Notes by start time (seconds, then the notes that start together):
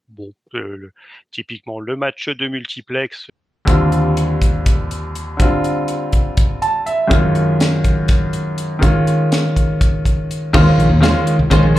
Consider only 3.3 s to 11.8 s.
3.65 D#2 D3 G3 C4, kick, closed hi-hat
3.70 F4
3.92 closed hi-hat
4.17 closed hi-hat
4.42 kick, closed hi-hat
4.66 kick, closed hi-hat
4.91 closed hi-hat
5.15 closed hi-hat
5.37 D3 G3 C4, kick, closed hi-hat
5.42 F4
5.64 closed hi-hat
5.88 closed hi-hat
6.12 kick, closed hi-hat
6.37 kick, closed hi-hat
6.62 A5, closed hi-hat
6.86 E5, closed hi-hat
7.08 F#2 D#3 G#3 C#4 F4, kick, closed hi-hat
7.35 closed hi-hat
7.60 snare, closed hi-hat
7.84 kick, closed hi-hat
8.08 kick, snare, closed hi-hat
8.33 closed hi-hat
8.58 closed hi-hat
8.79 D#3 G#3 C#4, kick, closed hi-hat
8.83 F4
9.07 closed hi-hat
9.32 snare, closed hi-hat
9.56 kick, closed hi-hat
9.81 kick, closed hi-hat
10.05 kick, closed hi-hat
10.31 closed hi-hat
10.53 D#2 D#3 G#3 C#4 F4 C5, kick, crash
10.78 A#1, closed hi-hat
10.90 D#2
11.00 D#3 G#3 C#4 F4 C5, snare, closed hi-hat
11.27 closed hi-hat
11.39 C#2
11.50 D#3 G#3 C#4 F4 G#4 C5, muted fingered electric bass stroke, kick, closed hi-hat
11.63 A#1
11.74 C5, muted fingered electric bass stroke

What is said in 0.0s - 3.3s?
Bon, euh, typiquement le match de multiplex.